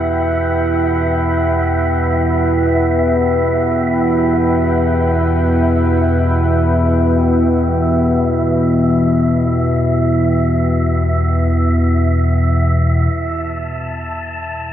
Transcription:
Already playing: E2 B2 E4 B4 E5 F#5 G5
13.13 E2 B2 A5

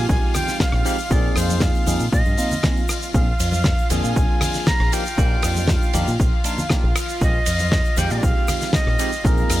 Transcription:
Already playing: F3 G#3 C4 D#4 F4 G4 F5
0.09 A#1 G#5, kick, shaker
0.34 G5, cross-stick, open hi-hat, low conga, shaker
0.48 snare, shaker
0.60 F5, kick, snare, shaker
0.72 A#1, cross-stick
0.85 F3 G#3 C4 D#4 G4, open hi-hat, shaker
0.98 shaker
1.10 A#1 F3 A#3 C4 D#4 G#4 D5, kick, shaker
1.36 F2 C5, cross-stick, open hi-hat, shaker
1.49 high conga, shaker
1.60 F5, kick, snare, shaker
1.75 shaker
1.86 F2 F3 A#3 C4 D#4 G#4, open hi-hat, low conga, shaker
2.00 A#2, shaker
2.12 A#2 D#5, kick, shaker
2.25 G2, shaker
2.37 F3 A#3 C4 D#4 F4, open hi-hat, shaker
2.51 low conga, shaker
2.63 F3 A#3 C4 D#4 G#4, kick, cross-stick, snare, shaker
2.77 shaker
2.88 cross-stick, open hi-hat, shaker
3.02 shaker
3.14 A#1 F3 A#3 C4 D4 F4 G#4 F5, kick, shaker
3.40 F2, open hi-hat, ride, shaker
3.52 high conga, shaker
3.64 kick, snare, shaker
3.78 shaker
3.90 F2 F3 A#3 C4 D4 G#4 G#5, open hi-hat, ride, low conga, shaker
4.04 A#2, shaker
4.16 A#1, kick, shaker
4.41 cross-stick, open hi-hat, ride, low conga, shaker
4.54 snare, shaker
4.56 shaker
4.67 A#5, kick, snare, shaker
4.80 A#1, cross-stick
4.92 F3 A#3 D4 D#4 G4 G5, open hi-hat, ride, shaker
5.05 shaker
5.07 shaker
5.17 A#1 F3 A#3 D4 D#4 G4, kick, shaker
5.42 F2, cross-stick, open hi-hat, ride, shaker
5.56 high conga, shaker
5.68 kick, snare, shaker
5.82 shaker
5.93 F2 F3 A#3 D4 D#4 G4, open hi-hat, ride, low conga, shaker
6.07 A#2, shaker
6.20 A#1, kick, shaker
6.44 F3 A#3 D4 D#4 F4, open hi-hat, ride, shaker
6.58 low conga, shaker
6.70 F3 A#3 D4 D#4 G4, kick, cross-stick, snare, shaker
6.84 A#1
6.95 cross-stick, open hi-hat, ride, shaker
7.09 shaker
7.21 A#1 F3 G#3 C4 D#4 G4 D#5, kick, shaker
7.46 F2, open hi-hat, ride, shaker
7.59 high conga, shaker
7.61 shaker
7.72 kick, snare, shaker
7.85 shaker
7.96 F2 F3 G#3 C4 D#4 G5, open hi-hat, ride, low conga, shaker
7.98 G4, shaker
8.10 A#2 D5 D#5, shaker
8.17 D5
8.23 A#1 F5, kick, shaker
8.48 cross-stick, open hi-hat, ride, low conga, shaker
8.61 snare, shaker
8.73 D#5, kick, snare, shaker
8.87 A#1, cross-stick
8.99 F3 G#3 C4 D#4 G4, open hi-hat, ride, shaker
9.12 shaker
9.24 A#1 F3 A#3 C4 D#4 G#4 A#4, kick, shaker
9.37 high conga, shaker
9.49 F2, cross-stick, open hi-hat, ride, shaker

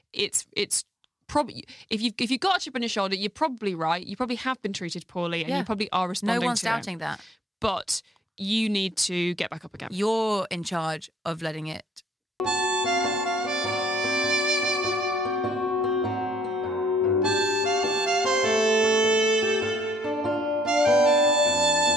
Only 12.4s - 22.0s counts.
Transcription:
Already playing: F#3
12.45 D2 F#4 A5
12.84 C4 F5
13.04 D3 F#4 A5
13.25 F5
13.44 C4 D5
13.64 A2 F#3 D5
14.04 C4
14.24 D3
14.63 F#4
14.84 D2 F#4
15.25 C4
15.44 D3 F#4
15.84 C4
16.04 A2 F#3
16.44 C4
16.63 F#2
17.04 G2
17.24 A2 G4 A5
17.63 C#4 F5
17.83 E3 G4 A5
18.06 F5
18.24 C#4 C5
18.43 E2 A3 A4
18.83 C#4
19.04 E3
19.42 G4
19.61 G2 F4
20.04 D4
20.24 D3 F4
20.65 D4 F5
20.86 D3 B3 G5
21.07 A5
21.25 D4
21.46 F2
21.86 E2

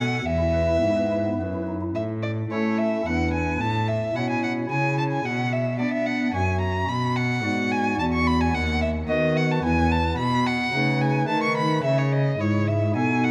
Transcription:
Already playing: B2 A4 F#5
0.10 B3
0.25 E2 E5
0.39 E4
0.53 B4
0.68 E4
0.82 G#2 B3
0.97 B4
1.11 E4
1.26 B3
1.39 F#2 B4
1.54 E4
1.68 D#4
1.82 E4
1.95 A2 E5
2.22 D5
2.51 A3 C#4 E4 A4 C#5
2.78 E5
3.05 E2 D4 E4 B4 F#5
3.33 G#5
3.60 A2 A5
3.88 E5
4.14 B2 C#4 E4 C#5 F#5
4.30 G#5
4.43 F#5
4.70 C#3 C#4 E4 C#5 G#5
4.98 A5
5.12 G#5
5.25 B2 F#5
5.53 E5
5.79 B3 D4 D5
5.94 E5
6.06 F#5
6.34 F#2 C#4 F#4 E5 G#5
6.61 A#5
6.88 B2 B5
7.16 F#5
7.43 G#2 B3 F#4 D5
7.72 G#5
7.99 E2 B3 F#4 D5 A5
8.13 C#6
8.27 B5
8.41 G#5
8.53 D#2 F#5
8.82 E5
9.08 D#3 B3 F#4 B4 D#5
9.37 F#5
9.51 A5
9.63 E2 B3 E4 B4 G#5
9.92 A5
10.18 B2 B5
10.47 F#5
10.73 C#3 A3 D#4 B4
11.01 G#5
11.28 D#3 A3 D#4 B4 A5
11.43 C#6
11.57 B5
11.83 C#3 E5
11.98 C#5
12.12 D#5
12.39 G#2 G#3 E4 G#4 C#5
12.68 E5
12.95 B2 B3 D#4 A4 G#5
13.24 F#5

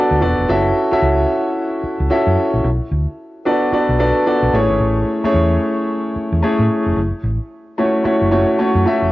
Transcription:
Already playing: B3 D4 F#4 A4 D5
0.11 D2
0.21 E1 B3 D4 F#4 A4 D5
0.38 F1
0.48 F#1 C#4 E4 F#4 A4 E5
0.91 C#4 E4 F#4 A4 E5, muted fingered electric bass stroke
1.02 C#2
1.83 muted fingered electric bass stroke
2.00 C#2
2.10 C#4 E4 F#4 A4 E5
2.27 F#2
2.54 A#1
2.64 B1
2.91 D2
3.45 B3 D4 F#4 A4 D5
3.72 B3 D4 F#4 A4 D5, muted fingered electric bass stroke
3.89 B1
3.99 B3 D4 F#4 A4 D5
4.26 B3 D4 F#4 A4 D5
4.43 B1
4.53 A1 A3 C#4 E4 G#4 C#5
4.70 G#1
4.80 A1
5.24 A3 C#4 E4 G#4 C#5, muted fingered electric bass stroke
5.34 E2
6.16 muted fingered electric bass stroke
6.32 E2
6.42 A3 C#4 E4 G#4 C#5
6.59 A2
6.86 F1
6.96 F#1
7.23 A1
7.78 A3 C#4 E4 F#4 C#5
8.04 A3 C#4 E4 F#4 C#5, muted fingered electric bass stroke
8.21 F#1
8.31 A3 C#4 E4 F#4 C#5
8.58 A3 C#4 E4 F#4 C#5
8.75 F#2
8.85 A3 C#4 E4 F#4 E5
9.02 F1

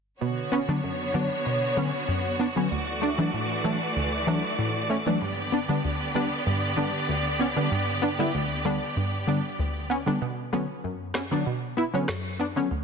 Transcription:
0.21 B2 D3 B3 F#4 C#5
0.52 B3 C#4
0.68 D3 F#3 B3 D4
0.84 F#2
1.14 D3 F#3 B3 D4
1.46 B2
1.77 D3 F#3 B3 C#4
2.08 F#2
2.39 B3 D4
2.56 D3 F#3 B3 C#4
2.71 D2 E3 A3 D5
3.02 A3 D4
3.18 E3 F#3 A3 D4
3.33 A2
3.64 E3 F#3 A3 D4
3.96 D2
4.27 E3 F#3 A3 D4
4.58 A2
4.90 A3 C#4
5.06 E3 F#3 A3 D4
5.21 G2 D3 B3 G4 D5
5.52 B3 D4
5.69 D3 G3 B3 D4
5.84 D2
6.15 D3 G3 B3 D4
6.47 G2
6.77 D3 G3 B3 D4
7.09 D2
7.39 B3 C#4
7.56 D3 G3 B3 D4
7.71 G2
8.02 B3 D4
8.19 D3 G3 B3 E4
8.35 D2
8.65 D3 G3 B3 D4
8.96 G2
9.27 D3 G3 B3 D4
9.59 D2
9.90 B3 C#4
10.06 D3 G3 B3 D4
10.22 B2
10.53 D3 F#3 B3 C#4
10.84 F#2
11.14 B3 C#4, cross-stick, snare
11.31 D3 F#3 B3 D4
11.46 B2
11.77 B3 E4
11.93 D3 F#3 B3 C#4
12.08 F#2, cross-stick, snare
12.39 B3 D4
12.56 D3 F#3 B3 C#4
12.71 D2

